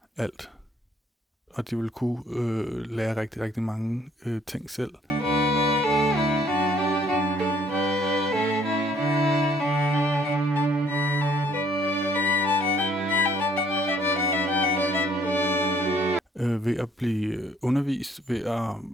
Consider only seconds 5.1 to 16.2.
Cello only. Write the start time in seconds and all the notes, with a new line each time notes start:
5.22 D2
5.84 D2
6.47 F#2
7.08 F#2
7.70 G2
8.33 A2
8.97 D3
9.60 D3
10.25 D3
10.89 D3
11.53 G2
14.02 F#2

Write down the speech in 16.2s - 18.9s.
øh, ved at blive undervist, ved at